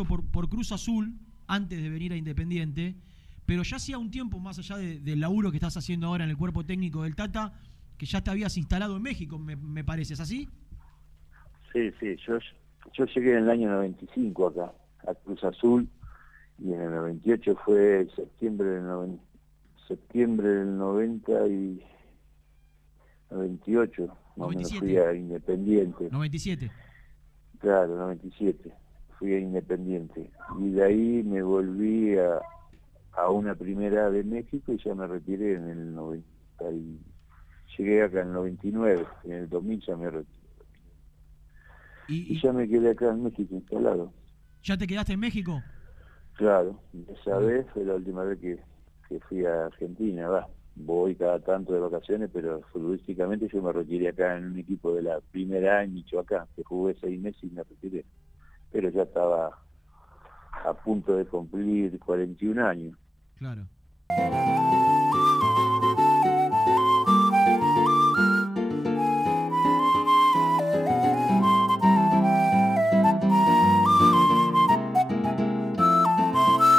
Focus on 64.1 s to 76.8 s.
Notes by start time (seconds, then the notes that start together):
Already playing: F2 F5
64.17 E3 A3 C4
64.31 C3 G5
64.46 E3 A3 C4
64.57 A5
64.71 C4 F#4 A4
64.87 D3
65.12 C4 F#4 A4 D6
65.41 A2 C6
65.56 C4 F#4 A4
65.81 C4 F#4 A4 C6
65.96 D3 C4 F#4 A4 A5
66.23 C4 F#4 A4 F#5
66.51 A2 A5
66.66 C4 F#4 A4
66.77 C6
67.06 G3 A#3 F4 A4 D6
67.32 G5
67.46 A#3 F4 A4
67.60 D3 A#5
67.76 A#3 F4 A4
67.86 D6
68.14 G3 A#3 F4 A4 F6
68.56 A#3 F4 A4
68.70 D3
68.85 A#3 F4 A4
68.97 G#5
69.25 E3 C4 D4 G#4
69.51 B5
69.64 C4 D4 G#4
69.79 C6
69.94 C4 D4 G#4
70.05 C6
70.33 E3 C4 D4 G#4 B5
70.59 D5
70.73 C4 D4 G#4
70.87 B2 F#5
71.03 C4 D4 G#4
71.14 G#5
71.28 G3 C4 E4
71.41 A2 C6
71.68 C6
71.81 G3 C4 E4 A#5
71.96 E3 A5
72.11 G3 C4 E4
72.22 G5
72.52 A2 G3 C4 E4
72.76 E5
72.91 G3 C4 E4
73.04 E3 A5
73.21 G3 C4 E4
73.30 A#5
73.46 F3 A#3 D4
73.61 G2
73.86 D6
73.99 F3 A#3 D4
74.13 D3 C6
74.29 F3 A#3 D4
74.53 C6
74.68 C3 G#3 A#3 E4 A#5
74.95 F#5
75.09 G#3 A#3 E4
75.24 C3 G#5
75.38 G#3 A#3 E4
75.77 F3 A3 C4 E4 E6
76.05 A5
76.17 A3 C4 E4
76.33 C3 C6
76.47 A3 C4 E4
76.59 E6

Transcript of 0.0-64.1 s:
por, por Cruz Azul antes de venir a Independiente, pero ya hacía un tiempo, más allá de- del laburo que estás haciendo ahora en el cuerpo técnico del Tata, que ya te habías instalado en México, me, me parece. ¿Es así? Sí, sí, yo, yo llegué en el año 95 acá, a Cruz Azul, y en el 98 fue septiembre del, noven- septiembre del 90 y 98, más o menos 97. fui a Independiente. 97. Claro, 97. Fui a Independiente. Y de ahí me volví a, a una primera de México y ya me retiré en el 90. Y llegué acá en el 99. En el 2000 ya me retiré. ¿Y, Y ya me quedé acá en México instalado. ¿Ya te quedaste en México? Claro, esa vez fue la última vez que, que fui a Argentina. Va, voy cada tanto de vacaciones, pero futbolísticamente yo me retiré acá en un equipo de la primera A en Michoacán, que jugué seis meses y me retiré. Pero ya estaba a punto de cumplir 41 años, Claro.